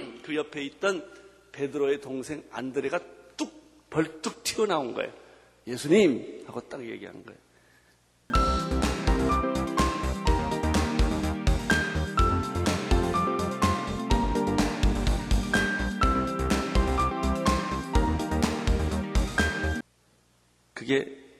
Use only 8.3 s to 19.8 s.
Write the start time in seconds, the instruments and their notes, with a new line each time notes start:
8.34 analog synth bass C2, analog synth pad E3 G3 C4 G4, synth arpeggio sound E3, synth keys C4 E4 G4 C5, grand piano E6, kick, crash
8.47 analog synth bass C2, synth arpeggio sound G3
8.59 synth arpeggio sound E3, closed hi-hat
8.71 analog synth bass C2, synth arpeggio sound C4, closed hi-hat
8.83 analog synth bass C2, snare, clap
8.95 synth arpeggio sound E4
9.07 analog synth bass C2, synth arpeggio sound E3, synth keys C4 E4 G4 A#4, kick, closed hi-hat
9.19 analog synth bass C2, synth arpeggio sound E5, closed hi-hat
9.29 analog synth bass C2, synth arpeggio sound E3, grand piano D6, closed hi-hat
9.43 synth keys C4 E4 G4 C5, synth arpeggio sound G5
9.55 analog synth bass C2, synth arpeggio sound E3, closed hi-hat
9.67 synth arpeggio sound C6, closed hi-hat
9.77 analog synth bass C2, synth arpeggio sound E3, grand piano C6, snare, clap
9.91 synth arpeggio sound E6
10.03 analog synth bass C2, synth arpeggio sound E3, open hi-hat
10.15 synth arpeggio sound G3, closed hi-hat
10.25 analog synth bass D#2, analog synth pad D#3 A#3, synth arpeggio sound D#3, synth keys A#3 D#4 G4 A#4, grand piano A#5, kick, closed hi-hat
10.39 analog synth bass D#2, synth arpeggio sound G3
10.51 synth arpeggio sound D#3, synth keys A#3 D#4 G4 A#4, closed hi-hat
10.63 analog synth bass D#2, synth arpeggio sound A#3, synth keys A#3 D#4 G4 A#4, closed hi-hat
10.75 analog synth bass D#2, snare, clap
10.87 synth arpeggio sound D#4
10.99 analog synth bass D#2, synth arpeggio sound D#3, kick, closed hi-hat
11.11 analog synth bass D#2, synth arpeggio sound D#5, closed hi-hat
11.23 analog synth bass D#2, synth arpeggio sound D#3, closed hi-hat
11.35 synth arpeggio sound G5
11.47 analog synth bass D#2, synth arpeggio sound D#3, kick, closed hi-hat
11.59 synth arpeggio sound A#5, closed hi-hat
11.70 analog synth bass D#2, synth arpeggio sound D#3, grand piano G6, snare, clap
11.83 synth arpeggio sound D#6
11.95 analog synth bass D#2, synth arpeggio sound D#3, open hi-hat
12.07 synth arpeggio sound G3, closed hi-hat
12.17 analog synth bass F2, analog synth pad C3 A3 F4, synth arpeggio sound G3, synth keys C4 F4 G4 A4, grand piano E6, kick, closed hi-hat
12.31 analog synth bass F2, synth arpeggio sound A3
12.43 synth arpeggio sound G3, closed hi-hat
12.55 analog synth bass F2, synth arpeggio sound C4, closed hi-hat
12.67 analog synth bass F2, snare, clap
12.79 synth arpeggio sound F4
12.91 analog synth bass F2, synth arpeggio sound G3, synth keys C4 F4 G4 A4, kick, closed hi-hat
13.03 analog synth bass F2, synth arpeggio sound G4, closed hi-hat
13.14 analog synth bass F2, synth arpeggio sound G3, grand piano D6, closed hi-hat
13.27 synth keys C4 F4 G4 C5, synth arpeggio sound A4
13.39 analog synth bass F2, synth arpeggio sound G3, closed hi-hat
13.51 synth arpeggio sound C5, closed hi-hat
13.62 analog synth bass F2, synth arpeggio sound G3, grand piano C6, snare, clap
13.75 synth arpeggio sound F5
13.87 analog synth bass F1, synth arpeggio sound G3, open hi-hat
13.99 synth arpeggio sound A3, closed hi-hat
14.10 analog synth bass G1, analog synth pad D3 A#3 G4, synth arpeggio sound G3, synth keys A#3 D4 G4 A#4, grand piano A#5, kick, closed hi-hat
14.23 analog synth bass G1, synth arpeggio sound A#3
14.35 synth arpeggio sound G3, synth keys A#3 D4 G4 A#4, closed hi-hat
14.47 analog synth bass G1, synth keys A#3 D4 G4 A#4, synth arpeggio sound D4, closed hi-hat
14.59 analog synth bass G1, snare, clap
14.71 synth arpeggio sound G4
14.83 analog synth bass G1, synth arpeggio sound G3, kick, closed hi-hat
14.95 analog synth bass G1, synth arpeggio sound G5, closed hi-hat
15.07 analog synth bass G1, synth arpeggio sound G3, kick, closed hi-hat
15.19 synth arpeggio sound A#5
15.31 analog synth bass G1, synth arpeggio sound G3, kick, closed hi-hat
15.43 synth arpeggio sound D6, closed hi-hat
15.54 analog synth bass G1, synth arpeggio sound G3, grand piano G6, snare, clap
15.67 synth arpeggio sound G6
15.79 analog synth bass A#1, synth arpeggio sound G3, open hi-hat
15.91 synth arpeggio sound A#3, closed hi-hat
16.01 analog synth bass C2, analog synth pad E3 G3 C4, synth arpeggio sound G3, synth keys C4 E4 G4 C5, grand piano E6, kick, closed hi-hat
16.15 analog synth bass C2, synth arpeggio sound C4
16.27 synth arpeggio sound G3, closed hi-hat
16.39 analog synth bass C2, synth arpeggio sound E4, closed hi-hat
16.51 analog synth bass C2, snare, clap
16.63 synth arpeggio sound G4
16.75 analog synth bass C2, synth arpeggio sound G3, synth keys C4 E4 G4 C5, kick, closed hi-hat
16.87 analog synth bass C2, synth arpeggio sound G5, closed hi-hat
16.98 analog synth bass C2, synth arpeggio sound G3, grand piano D6, closed hi-hat
17.11 synth keys C4 E4 G4 C5, synth arpeggio sound C6
17.23 analog synth bass C2, synth arpeggio sound G3, closed hi-hat
17.35 synth arpeggio sound E6, closed hi-hat
17.46 analog synth bass C2, synth arpeggio sound G3, grand piano C6, snare, clap
17.59 synth arpeggio sound G6
17.71 analog synth bass C2, synth arpeggio sound G3, open hi-hat
17.83 synth arpeggio sound C4, closed hi-hat
17.93 analog synth bass D#2, analog synth pad D#3 G3 A#3, synth arpeggio sound G3, synth keys A#3 D#4 G4 A#4, grand piano A#5, kick, closed hi-hat
18.07 analog synth bass D#2, synth arpeggio sound A#3
18.19 synth arpeggio sound G3, synth keys A#3 D#4 G4 A#4, closed hi-hat
18.31 analog synth bass D#2, synth keys A#3 D#4 G4 A#4, synth arpeggio sound D#4, closed hi-hat
18.43 analog synth bass D#2, snare, clap
18.55 synth arpeggio sound G4
18.67 analog synth bass D#2, synth arpeggio sound G3, kick, closed hi-hat
18.79 analog synth bass D#2, synth arpeggio sound G5, closed hi-hat
18.91 analog synth bass D#2, synth arpeggio sound G3, closed hi-hat
19.03 synth arpeggio sound A#5
19.15 analog synth bass D#2, synth arpeggio sound G3, kick, closed hi-hat
19.27 synth arpeggio sound D#6, closed hi-hat
19.38 analog synth bass D#2, synth arpeggio sound G3, grand piano G6, snare, clap
19.51 synth arpeggio sound G6
19.63 analog synth bass D#2, synth arpeggio sound G3, open hi-hat
19.75 synth arpeggio sound A#3, closed hi-hat